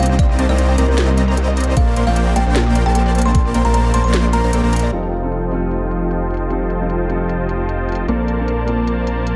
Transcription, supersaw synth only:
0.00 0.37 C4 medium
0.00 0.37 C5 medium
0.00 0.37 D5 medium
0.00 0.37 D#5 medium
0.00 0.37 A#5 medium
0.39 0.47 C4 loud
0.39 0.47 C5 medium
0.39 0.47 D5 medium
0.39 0.47 D#5 medium
0.39 0.47 A5 loud
0.49 0.76 C4 medium
0.49 0.76 C5 medium
0.49 0.76 D5 medium
0.49 0.76 D#5 medium
0.49 0.76 A#5 medium
0.78 0.86 C4 loud
0.78 0.86 C5 medium
0.78 0.86 D5 medium
0.78 0.86 D#5 medium
0.78 0.86 A#5 loud
0.88 1.75 C4 medium
0.88 1.75 C5 medium
0.88 1.75 D5 medium
0.88 1.75 D#5 medium
0.88 1.75 A#5 loud
1.77 1.94 A#3 medium
1.77 1.94 A#4 medium
1.77 1.94 C5 medium
1.77 1.94 A5 loud
1.97 2.04 A#3 medium
1.97 2.04 A#4 medium
1.97 2.04 C5 medium
1.97 2.04 D5 medium
1.97 2.04 C6 medium
2.07 2.34 A#3 medium
2.07 2.34 A#4 medium
2.07 2.34 C5 medium
2.07 2.34 D5 medium
2.07 2.34 G5 medium
2.36 2.44 A#3 medium
2.36 2.44 A#4 medium
2.36 2.44 C5 medium
2.36 2.44 D5 medium
2.36 2.44 A5 medium
2.46 2.83 A#3 medium
2.46 2.83 A#4 medium
2.46 2.83 C5 medium
2.46 2.84 D5 medium
2.46 2.83 G5 loud
2.86 3.52 A#3 medium
2.86 3.52 A#4 medium
2.86 3.52 C5 medium
2.86 3.52 D5 medium
2.86 3.52 A5 loud
3.55 3.63 A#3 loud
3.55 3.63 A#4 medium
3.55 3.62 C5 medium
3.55 3.62 D5 medium
3.55 3.62 G5 loud
3.65 3.92 A#3 medium
3.65 3.92 A#4 medium
3.65 3.92 C5 medium
3.65 3.92 D5 medium
3.65 3.92 A5 medium
3.94 4.02 A#3 loud
3.94 4.02 A#4 medium
3.94 4.02 C5 medium
3.94 4.02 D5 medium
3.94 4.02 A5 loud
4.05 4.42 A#3 medium
4.05 4.42 A#4 medium
4.05 4.42 C5 medium
4.05 4.42 D5 medium
4.05 4.42 C6 loud
4.44 4.51 A#3 medium
4.44 4.51 A#4 medium
4.44 4.51 C5 medium
4.44 4.51 D5 medium
4.44 4.51 A#5 loud
4.53 4.61 A#3 medium
4.53 4.61 A#4 medium
4.53 4.61 C5 medium
4.53 4.61 D5 medium
4.53 4.61 G5 loud
4.64 4.90 A#3 medium
4.64 4.90 A#4 medium
4.64 4.90 C5 medium
4.64 4.90 D5 medium
4.64 4.91 A#5 medium
4.93 8.06 F4 medium
4.93 8.06 D#5 medium
4.93 8.06 G5 medium
4.93 8.06 A5 medium
8.08 9.35 A#3 medium
8.08 9.35 A#4 medium
8.08 9.35 C5 medium
8.08 9.35 D5 medium
8.08 9.35 A5 medium

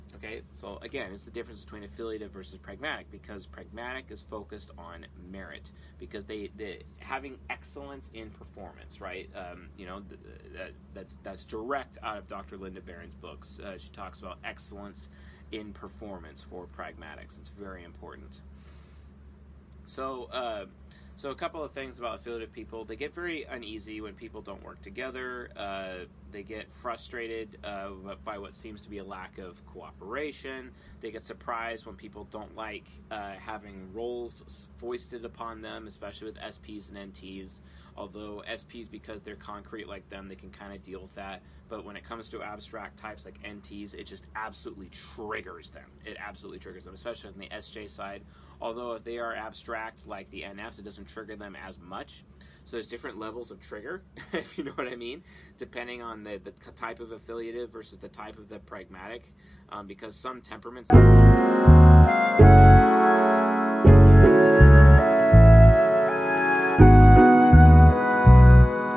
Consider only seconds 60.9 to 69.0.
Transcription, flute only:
60.95 61.63 D#5 medium
62.05 62.38 F5 loud
62.41 63.10 F#5 loud
63.90 65.00 C#5 medium
64.98 66.09 E5 loud
66.08 66.83 G#5 loud
66.81 67.92 F#5 loud
67.91 68.97 B4 medium

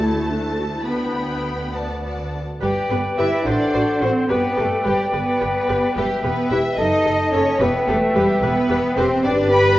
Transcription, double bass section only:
0.00 2.37 D2 soft
2.61 2.69 G1 soft
2.91 2.99 G1 soft
3.18 3.26 G1 soft
3.46 3.54 A1 soft
3.74 3.82 A1 soft
4.02 4.10 A1 soft
4.30 4.38 G1 soft
4.58 4.66 G1 soft
4.86 4.94 G1 soft
5.14 5.22 G1 medium
5.41 5.49 G1 medium
5.69 5.77 G1 soft
5.97 6.05 E1 soft
6.24 6.32 E1 soft
6.51 6.59 E1 soft
6.78 6.86 F#1 soft
7.05 7.13 F#1 soft
7.33 7.41 F#1 soft
7.60 7.68 E1 medium
7.88 7.96 E1 medium
8.15 8.23 E1 medium
8.43 8.51 E1 medium
8.70 8.78 E1 medium
8.97 9.05 E1 medium
9.24 9.79 G1 medium

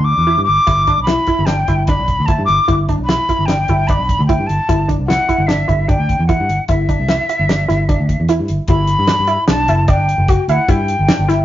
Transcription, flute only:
0.04 0.44 D6 medium
0.44 1.02 D6 medium
1.03 1.47 B5 medium
1.46 1.87 G5 medium
1.87 2.27 B5 medium
2.26 2.45 A5 medium
2.45 2.78 D6 medium
3.04 3.47 B5 medium
3.46 3.89 G5 medium
3.87 4.26 B5 medium
4.27 4.48 G5 medium
4.47 4.88 A5 medium
5.07 5.48 F#5 medium
5.47 5.90 E5 medium
5.88 6.26 G5 medium
6.27 6.65 F#5 medium
6.69 8.25 E5 medium
8.69 9.45 B5 medium
9.50 9.87 A5 medium
9.89 10.45 G5 medium
10.49 10.71 F#5 medium
10.70 11.45 G5 medium

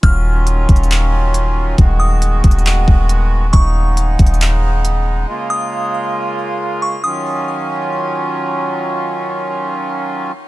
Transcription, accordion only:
0.03 3.50 D#3 medium
0.03 1.76 F#3 medium
0.03 1.76 C#4 medium
0.03 1.77 F4 medium
1.78 7.00 G#3 medium
1.78 5.25 B3 medium
1.78 3.52 F#4 medium
3.54 5.27 C#3 medium
3.54 5.27 D#4 medium
5.29 7.02 C#3 medium
5.29 7.02 A#3 medium
5.29 7.02 F4 medium
7.04 10.32 D#3 medium
7.04 10.32 F#3 medium
7.04 10.32 C#4 medium
7.04 10.32 F4 medium

